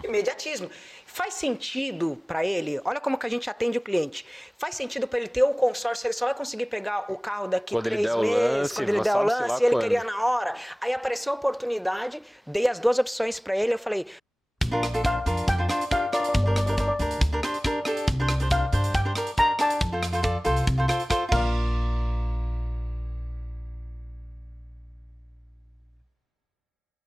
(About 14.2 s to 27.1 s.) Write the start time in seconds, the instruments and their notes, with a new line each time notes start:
14.61 upright bass A#1, kick, closed hi-hat
14.71 cavaquinho D4 F4 A#4
14.83 cross-stick, closed hi-hat
14.93 cavaquinho D4 F4 A4, closed hi-hat
15.04 cavaquinho D4 F4 C5, steel pan F5, kick, closed hi-hat
15.26 upright bass F2, cavaquinho D4 F4 A#4, closed hi-hat
15.37 closed hi-hat
15.47 upright bass F2, steel pan G5, kick, closed hi-hat
15.58 cavaquinho D4 F4 C5
15.69 cavaquinho D4 F4 C5, cross-stick, closed hi-hat
15.81 closed hi-hat
15.91 cavaquinho D4 F4 G4, steel pan F5, kick, closed hi-hat
16.12 cavaquinho D4 F4 A#4, steel pan D5, cross-stick, closed hi-hat
16.20 steel pan D5, closed hi-hat
16.29 steel pan D5
16.34 upright bass G1, kick, closed hi-hat
16.44 cavaquinho D4 G4 A#4, steel pan D5
16.51 steel pan D5
16.56 steel pan D5, cross-stick, closed hi-hat
16.66 cavaquinho D4 G4 A#4, steel pan D5, closed hi-hat
16.73 steel pan D5
16.77 cavaquinho D4 G4 A#4, steel pan D5, kick, closed hi-hat
16.88 steel pan D5
16.99 upright bass D2, cavaquinho D4 G4 A#4, closed hi-hat
17.11 closed hi-hat
17.21 upright bass D2, kick, closed hi-hat
17.33 cavaquinho D4 G4 A#4
17.43 cavaquinho D4 G4 C5, cross-stick, closed hi-hat
17.54 closed hi-hat
17.64 cavaquinho D4 G4 A#4, kick, cross-stick, closed hi-hat
17.85 cavaquinho D4 G4 A4, cross-stick, closed hi-hat
17.97 closed hi-hat
18.07 upright bass C2, kick, closed hi-hat
18.20 cavaquinho D4 G4 C5
18.29 cross-stick, closed hi-hat
18.40 cavaquinho D4 G4 C5, closed hi-hat
18.50 cavaquinho D4 G4 C5, steel pan F5, kick, closed hi-hat
18.72 upright bass G2, cavaquinho D4 G4 C5, closed hi-hat
18.84 closed hi-hat
18.94 upright bass G2, steel pan G5, kick, closed hi-hat
19.05 cavaquinho D4 G4 C5
19.15 cavaquinho D4 G4 A#4, cross-stick, closed hi-hat
19.27 closed hi-hat
19.37 cavaquinho D4 G4 A#4, steel pan A#5, kick, closed hi-hat
19.59 cavaquinho D4 G4 D5, steel pan A5, cross-stick, closed hi-hat
19.70 closed hi-hat
19.81 upright bass F2, kick, closed hi-hat
19.92 cavaquinho F4 A4 C5
20.03 cross-stick, closed hi-hat
20.13 cavaquinho F4 A4 C5, closed hi-hat
20.22 cavaquinho F4 A4 D5, kick, closed hi-hat
20.44 upright bass C2, cavaquinho F4 A4 C5, closed hi-hat
20.56 closed hi-hat
20.67 upright bass C2, kick, closed hi-hat
20.78 cavaquinho F4 A4 C5
20.88 cavaquinho F4 A4 C5, cross-stick, closed hi-hat
21.00 closed hi-hat
21.10 cavaquinho F4 A4 C5, kick, cross-stick, closed hi-hat
21.29 upright bass A#1, cavaquinho F4 A#4, steel pan F5, kick, crash
21.35 cavaquinho D5